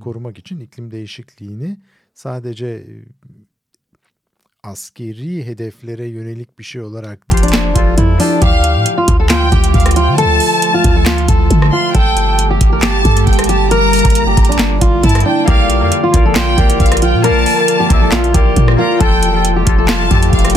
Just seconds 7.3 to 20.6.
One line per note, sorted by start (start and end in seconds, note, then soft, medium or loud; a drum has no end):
7.30 7.74 F1 loud
7.30 7.73 F3 medium
7.30 7.67 F4 medium
7.30 7.41 G4 medium
7.30 7.68 G4 medium
7.30 7.69 C5 medium
7.30 kick loud
7.30 closed hi-hat medium
7.37 closed hi-hat medium
7.43 7.74 D4 medium
7.43 closed hi-hat medium
7.48 closed hi-hat medium
7.53 snare loud
7.53 clap medium
7.53 closed hi-hat medium
7.74 7.97 F1 loud
7.74 8.17 F3 medium
7.74 8.12 F4 medium
7.74 7.96 F4 medium
7.74 8.12 G4 medium
7.74 kick medium
7.74 closed hi-hat medium
7.78 8.13 A4 medium
7.98 8.19 F2 loud
7.98 8.18 E4 medium
7.98 kick medium
7.98 closed hi-hat medium
8.18 8.47 F3 medium
8.18 8.40 D4 medium
8.18 8.37 F4 medium
8.18 8.38 G4 medium
8.18 open hi-hat medium
8.22 8.39 A4 medium
8.42 8.77 D2 loud
8.42 18.97 D3 medium
8.42 11.91 F3 medium
8.42 11.91 A3 medium
8.42 11.91 F4 medium
8.42 8.94 G4 medium
8.42 8.83 F5 loud
8.42 kick loud
8.42 closed hi-hat medium
8.64 closed hi-hat medium
8.75 8.85 A2 loud
8.86 closed hi-hat medium
8.98 9.18 F4 medium
9.08 9.50 D2 loud
9.08 kick loud
9.08 closed hi-hat medium
9.20 9.29 A4 medium
9.29 9.50 F4 medium
9.29 9.71 G5 loud
9.29 snare loud
9.29 clap loud
9.29 closed hi-hat medium
9.52 9.73 D2 loud
9.52 9.93 G4 medium
9.52 kick loud
9.52 closed hi-hat medium
9.64 closed hi-hat loud
9.74 10.09 D2 loud
9.74 9.95 F5 medium
9.74 kick medium
9.74 closed hi-hat soft
9.80 closed hi-hat medium
9.86 cross-stick medium
9.86 closed hi-hat medium
9.91 closed hi-hat medium
9.96 10.16 F4 medium
9.96 10.17 G5 medium
9.96 closed hi-hat medium
10.08 10.26 D3 loud
10.18 10.71 A4 loud
10.18 11.03 A5 loud
10.18 closed hi-hat medium
10.24 10.40 D2 loud
10.40 open hi-hat medium
10.62 closed hi-hat medium
10.74 10.94 F4 medium
10.84 11.27 D2 loud
10.84 kick loud
10.84 closed hi-hat medium
10.96 11.06 A4 medium
11.06 11.27 F4 medium
11.06 snare loud
11.06 clap medium
11.06 closed hi-hat medium
11.18 closed hi-hat soft
11.28 11.50 D2 loud
11.28 11.70 A4 medium
11.28 kick loud
11.28 closed hi-hat loud
11.51 11.72 D3 loud
11.51 kick medium
11.51 closed hi-hat medium
11.62 cross-stick medium
11.72 11.93 F4 medium
11.72 11.93 C6 medium
11.95 12.58 G1 loud
11.95 15.44 G3 medium
11.95 15.44 A#3 medium
11.95 13.69 G4 loud
11.95 12.47 A4 loud
11.95 12.36 G5 loud
11.95 kick loud
11.95 closed hi-hat medium
12.17 closed hi-hat medium
12.39 closed hi-hat medium
12.50 12.71 G4 medium
12.61 13.03 G1 loud
12.61 kick loud
12.61 closed hi-hat medium
12.73 12.82 A#4 medium
12.82 13.03 G4 medium
12.82 13.24 A5 loud
12.82 snare loud
12.82 clap loud
12.82 closed hi-hat medium
13.05 13.26 G2 loud
13.05 13.46 A4 medium
13.05 kick loud
13.05 closed hi-hat medium
13.17 closed hi-hat medium
13.27 14.02 G1 loud
13.27 13.48 G5 medium
13.27 kick medium
13.27 closed hi-hat soft
13.33 closed hi-hat medium
13.39 cross-stick medium
13.39 closed hi-hat medium
13.44 closed hi-hat medium
13.49 13.69 G4 medium
13.49 13.70 A5 medium
13.49 closed hi-hat medium
13.71 20.57 F4 medium
13.71 14.24 A#4 loud
13.71 14.55 A#5 loud
13.71 closed hi-hat medium
13.93 closed hi-hat medium
13.93 open hi-hat medium
13.99 closed hi-hat medium
14.05 14.36 G1 loud
14.05 kick loud
14.05 closed hi-hat medium
14.10 closed hi-hat medium
14.15 closed hi-hat medium
14.27 14.47 G4 medium
14.37 14.80 G1 loud
14.37 kick loud
14.37 closed hi-hat medium
14.45 closed hi-hat medium
14.49 14.80 D4 medium
14.49 closed hi-hat medium
14.59 snare loud
14.59 clap medium
14.59 closed hi-hat medium
14.81 15.03 G1 loud
14.81 15.02 F4 medium
14.81 kick loud
14.81 closed hi-hat loud
15.03 15.25 G2 loud
15.03 15.24 E4 medium
15.03 15.25 A5 medium
15.03 kick medium
15.03 closed hi-hat medium
15.09 closed hi-hat medium
15.15 cross-stick loud
15.15 closed hi-hat medium
15.20 closed hi-hat medium
15.26 15.46 D4 medium
15.26 15.47 G5 medium
15.46 15.83 A#1 loud
15.46 18.97 F3 medium
15.46 15.74 A#3 loud
15.46 18.97 A#3 medium
15.46 16.00 G4 medium
15.46 15.74 A#4 medium
15.46 15.75 D5 medium
15.46 15.89 F5 loud
15.46 kick loud
15.46 closed hi-hat medium
15.50 15.76 F5 loud
15.70 closed hi-hat medium
15.80 15.91 F2 loud
15.80 16.07 A#3 medium
15.80 16.08 A#4 medium
15.80 16.08 D5 medium
15.84 16.09 F5 medium
15.92 closed hi-hat medium
16.03 16.24 F4 medium
16.12 16.56 A#1 loud
16.12 16.49 A#3 medium
16.12 16.50 A#4 medium
16.12 16.50 D5 medium
16.12 kick loud
16.12 closed hi-hat medium
16.16 16.51 F5 medium
16.26 16.35 A4 medium
16.35 16.56 F4 medium
16.35 16.77 G5 loud
16.35 snare loud
16.35 clap loud
16.35 closed hi-hat medium
16.56 16.79 A#1 loud
16.56 17.22 A#3 medium
16.56 16.99 G4 medium
16.56 17.23 A#4 medium
16.56 17.25 D5 medium
16.56 kick loud
16.56 closed hi-hat medium
16.60 17.26 F5 medium
16.70 closed hi-hat medium
16.80 17.15 A#1 loud
16.80 17.01 F5 medium
16.80 kick medium
16.80 closed hi-hat soft
16.86 closed hi-hat medium
16.92 cross-stick medium
16.92 closed hi-hat medium
16.97 closed hi-hat medium
17.02 17.22 F4 medium
17.02 17.23 G5 medium
17.02 closed hi-hat medium
17.14 17.31 A#2 loud
17.22 17.50 A#3 loud
17.22 17.51 A#4 medium
17.22 17.77 A#4 loud
17.22 17.52 D5 medium
17.22 18.08 A5 loud
17.22 closed hi-hat medium
17.26 17.45 A#1 loud
17.26 17.52 F5 loud
17.46 open hi-hat medium
17.56 17.83 A#3 medium
17.56 17.84 A#4 medium
17.56 17.85 D5 medium
17.60 17.85 F5 medium
17.68 closed hi-hat medium
17.80 18.00 G4 medium
17.88 18.33 A#1 loud
17.88 18.26 A#3 medium
17.88 18.26 A#4 medium
17.88 18.27 D5 medium
17.88 kick loud
17.88 closed hi-hat medium
17.93 18.28 E5 medium
18.02 18.11 A4 medium
18.12 18.33 F4 medium
18.12 snare loud
18.12 clap loud
18.12 closed hi-hat medium
18.24 closed hi-hat soft
18.32 18.56 A#1 loud
18.32 18.70 A#3 medium
18.32 18.76 G4 medium
18.32 18.70 A#4 medium
18.32 18.71 D5 medium
18.32 kick loud
18.32 closed hi-hat medium
18.37 18.72 F5 medium
18.56 18.78 A#2 loud
18.56 kick medium
18.56 closed hi-hat medium
18.68 cross-stick medium
18.77 18.96 A#3 medium
18.77 18.99 F4 medium
18.77 18.96 A#4 medium
18.77 18.97 D5 medium
18.77 19.00 A#5 medium
18.81 18.98 F5 medium
18.99 19.64 F1 loud
18.99 20.57 C3 medium
18.99 19.31 F3 loud
18.99 20.57 G3 medium
18.99 20.57 A3 medium
18.99 19.27 F4 medium
18.99 19.28 G4 medium
18.99 19.53 A4 loud
18.99 19.42 G5 loud
18.99 kick loud
18.99 closed hi-hat medium
19.03 19.29 A4 loud
19.23 closed hi-hat medium
19.32 19.64 F3 medium
19.32 19.61 F4 medium
19.32 19.61 G4 medium
19.36 19.62 A4 medium
19.45 closed hi-hat medium
19.56 19.77 G4 medium
19.65 20.09 F1 loud
19.65 20.08 F3 medium
19.65 20.03 F4 medium
19.65 20.03 G4 medium
19.65 kick loud
19.65 closed hi-hat medium
19.69 20.04 A4 medium
19.78 19.88 A4 medium
19.88 20.09 F4 medium
19.88 20.30 A5 loud
19.88 snare loud
19.88 clap medium
19.88 closed hi-hat medium
20.09 20.32 F2 loud
20.09 20.57 F3 medium
20.09 20.57 F4 medium
20.09 20.52 G4 medium
20.09 20.57 G4 medium
20.09 kick loud
20.09 closed hi-hat medium
20.13 20.57 A4 medium
20.23 closed hi-hat medium
20.33 20.57 F1 loud
20.33 20.54 F5 medium
20.33 kick medium
20.33 closed hi-hat soft
20.39 closed hi-hat medium
20.45 cross-stick medium
20.45 closed hi-hat medium
20.50 closed hi-hat medium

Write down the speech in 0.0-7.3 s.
korumak için iklim değişikliğini sadece askeri hedeflere yönelik bir şey olarak